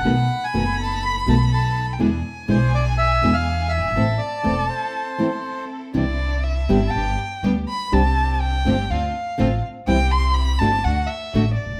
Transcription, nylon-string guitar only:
\new Staff \with { instrumentName = "Nylon-string guitar" } { \time 4/4 \key a \minor \tempo 4 = 122 <b, dis a b fis'>8 r8 <b, dis a b fis'>8 r4 <b, dis a b fis'>8 r4 | <b, d gis b e'>8 r8 <b, d gis b e'>8 r4 <b, d gis b e'>8 r4 | <e a c' e'>8 r8 <e a c' e'>8 r4 <e a c' e'>8 r4 | \key c \major <c e g d' e'>8 r4 <d g b d' g'>8 r4 <d g b d' g'>8 r8 |
<c g c' d' g'>8 r4 <d a c' f'>8 r4 <d a c' f'>8 r8 | <c e g c' e'>8 r4 <d a d' fis'>8 r4 <d a d' fis'>8 r8 | }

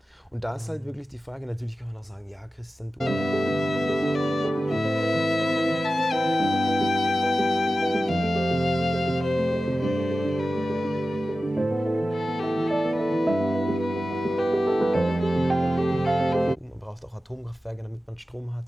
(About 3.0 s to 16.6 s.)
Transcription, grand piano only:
\new Staff \with { instrumentName = "Grand piano" } { \time 3/4 \key a \minor \tempo 4 = 107 << { r2. | r2. | r2. | r2. |
r2. | c''2 d''4 | e''2 b'16 g'16 a'16 b'16 | c''4 g''4 f''4 | } \\ { g,16 b16 <g' a'>16 d8 b16 <g' a'>16 d8 b16 <g' a'>16 d16 | a,16 c'16 <e' b'>16 e8 c'16 <e' b'>16 e8 c'16 <e' b'>16 e16 | g,16 b16 <e' b'>16 g8 b16 <e' b'>16 g8 b16 <e' b'>16 g16 | f,16 a16 <g' c''>16 c8 a16 <g' c''>16 c8 a16 <g' c''>16 c16 |
g,16 a16 <g' a'>16 d8 a16 <g' a'>16 d8 a16 <g' a'>16 d16 | a,16 b16 <e' a'>16 e8 b16 <e' a'>16 e8 b16 <e' a'>16 e16 | g,16 b16 <e' b'>16 g8 b16 <e' b'>16 g8 b16 <e' b'>16 g16 | f,16 c'16 <g' a'>16 c8 c'16 <g' a'>16 c8 c'16 <g' a'>16 c16 | } >> }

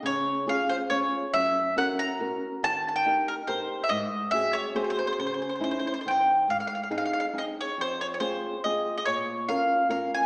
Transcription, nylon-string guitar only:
\new Staff \with { instrumentName = "Nylon-string guitar" } { \time 3/4 \key cis \minor \tempo 4 = 140 cis4 <cis' eis' gis'>4 <cis' eis' gis'>4 | fis,4 <cis' fis' ais'>4 <cis' fis' ais'>4 | dis4 <dis' g' ais'>4 <dis' g' ais'>4 | gis,4 <bis fis' gis'>4 <bis fis' gis'>4 |
cis4 <cis' dis' e'>4 dis4 | \key aes \major aes,4 <c' ees' aes'>4 <c' ees' aes'>4 | f,4 <c' f' aes'>4 <c' f' aes'>4 | bes,4 <des' f' bes'>4 <des' f' bes'>4 | }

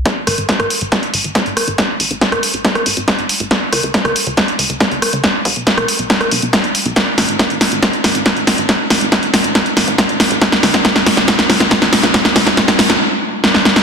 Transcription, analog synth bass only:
\new Staff \with { instrumentName = "Analog synth bass" } { \clef bass \time 4/4 \key gis \minor \tempo 4 = 139 r8 gis,,16 gis,,16 r16 gis,,16 r16 gis,,16 r8 gis,,16 gis,,16 r16 gis,,16 r16 gis,,16 | r8 gis,,16 gis,,16 r16 gis,,16 r16 gis,,16 r8 gis,,16 gis,,16 r16 gis,,16 r16 gis,,16 | r8 cis,16 cis,16 r16 cis,16 r16 cis,16 r8 cis,16 cis,16 r16 cis,16 r16 cis,16 | r8 b,,16 b,,16 r16 b,,16 r16 b,,16 r8 b,,16 b,,16 r16 b,,16 r16 b,,16 |
r8 gis,,16 gis,,16 r16 gis,,16 r16 gis,,16 r8 gis,,16 gis,,16 r16 gis,,16 r16 gis,,16 | r8 gis,,16 gis,,16 r16 gis,,16 r16 gis,,16 r8 gis,,16 gis,,16 r16 gis,,16 r16 gis,,16 | r8 cis,16 cis,16 r16 cis,16 r16 cis,16 r8 cis,16 cis,16 r16 cis,16 r16 cis,16 | r8 b,,16 b,,16 r16 b,,16 r16 b,,16 r2 | }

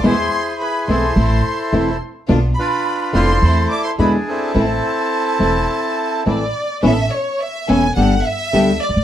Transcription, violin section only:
\new Staff \with { instrumentName = "Violin section" } { \time 4/4 \key a \minor \tempo 4 = 106 c'''4 b''8 c'''2 r8 | r8 b''4 c'''4 d'''16 c'''16 b''8 a''8~ | a''2. d''4 | \key a \major e''8 cis''8 e''8 gis''8 fis''8 e''4 d''8 | }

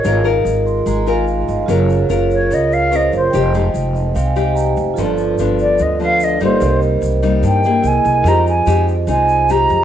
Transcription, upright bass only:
\new Staff \with { instrumentName = "Upright bass" } { \clef bass \time 4/4 \key f \minor \tempo 4 = 146 aes,,4 aes,,4 aes,,4. g,,8 | ges,,4 ges,,4 des,4. ges,,8 | f,,4 f,,4 c,4. f,,8 | g,,4 g,,4 d,4. g,,8 |
c,4 c,4 g,4 c,8 c,8 | f,4 f,4 c,4. f,8 | }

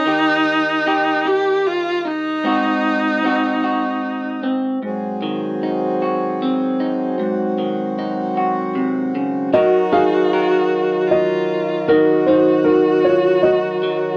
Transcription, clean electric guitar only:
\new Staff \with { instrumentName = "Clean electric guitar" } { \time 3/4 \key aes \mixolydian \tempo 4 = 76 << { <ees' g'>4 <ees' g'>8 ees'4 ees'8 | <c' ees' ges'>4 <c' ees' ges'>8 ges'4 c'8 | r4 ees'8 ges'8 c'8 ees'8 | r4 ees'8 ges'4. |
bes'4 bes'2 | ges'4 r2 | } \\ { ees2. | aes,2. | aes,8 ees2~ ees8 | aes,8 ees4. c8 des8 |
ees8 ees'2~ ees'8 | ees8 ees'2 ges8 | } >> }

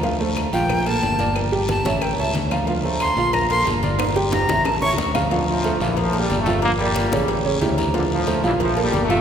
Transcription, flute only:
\new Staff \with { instrumentName = "Flute" } { \time 4/4 \key d \minor \tempo 4 = 182 r4. g''4 a''4. | r4 a''4 g''8 a''8 r4 | r4 c'''4 bes''8 c'''8 r4 | r4 bes''4 a''8 cis'''8 r4 |
r1 | r1 | r1 | }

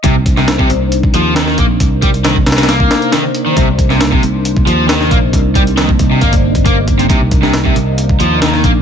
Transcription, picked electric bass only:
\new Staff \with { instrumentName = "Picked electric bass" } { \clef bass \time 4/4 \key c \minor \tempo 4 = 136 c,4. c,4 ees,4 bes,,8 | c,4. c,4 r4. | c,4. c,4 ees,4 bes,,8 | c,4. c,8 g,,2 |
c,4. c,4 ees,4 bes,,8 | }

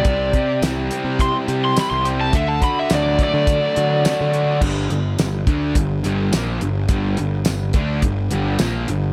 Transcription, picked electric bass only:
\new Staff \with { instrumentName = "Picked electric bass" } { \clef bass \time 4/4 \key c \lydian \tempo 4 = 105 c,8 r8 c,8 r16 c8 r16 c8 r16 c,8. | d,8 r8 d,8 r16 d8 r16 d8 r16 d8. | g,,8 g,,8 g,,8 d,8 g,,8 g,,8 bes,,8 g,,8 | g,,8 g,,8 g,,8 d,8 g,,8 g,,8 bes,,8 g,,8 | }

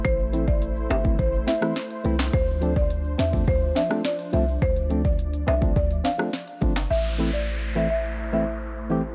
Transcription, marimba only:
\new Staff \with { instrumentName = "Marimba" } { \time 4/4 \key a \minor \tempo 4 = 105 c''8 r16 d''16 r8 e''16 r16 c''16 r16 e''16 r4 r16 | c''8 r16 d''16 r8 e''16 r16 c''16 r16 e''16 r16 d''16 r16 e''16 r16 | c''8 r16 d''16 r8 e''16 r16 d''16 r16 f''16 r4 r16 | e''8 r16 d''16 r8 e''16 e''16 r8 e''16 r4 r16 | }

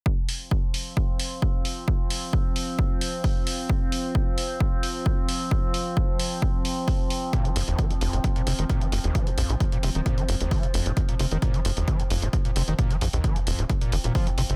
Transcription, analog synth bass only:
\new Staff \with { instrumentName = "Analog synth bass" } { \clef bass \time 4/4 \key c \phrygian \tempo 4 = 132 r1 | r1 | r1 | r1 |
r8 f,,16 f,,16 r8 f,,16 f,,16 r8 f,,16 f,,16 r8 f,,16 f,,16 | r8 bes,,16 bes,,16 r8 ees,,16 ees,,16 r8 f,,16 f,,16 r8 f,,16 f,,16 | r8 f,,16 f,,16 r8 f,,16 f,,16 r8 f,,16 f,,16 r8 f,,16 f,,16 | r8 bes,,16 bes,,16 r8 ees,,16 ees,,16 r8 f,,16 f,,16 r8 g,,16 g,,16 | }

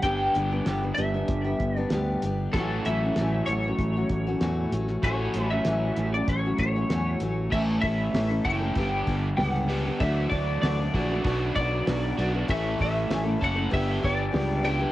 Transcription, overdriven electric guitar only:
\new Staff \with { instrumentName = "Overdriven electric guitar" } { \time 4/4 \key a \mixolydian \tempo 4 = 96 <g, d g b d' g'>1 | <a, e a cis' a'>1 | <a, e a cis' a'>1 | <a, e a cis' a'>4. <a, e a cis' a'>8 <g, d g b d' g'>4. <g, d g b d' g'>8 |
<d fis a d' fis'>4. <d fis a d' fis'>8 <b, fis b d' fis'>4. <b, fis b d' fis'>8 | <a, e a cis' a'>4. <a, e a cis' a'>8 <g, d g b d' g'>4. <g, d g b d' g'>8 | }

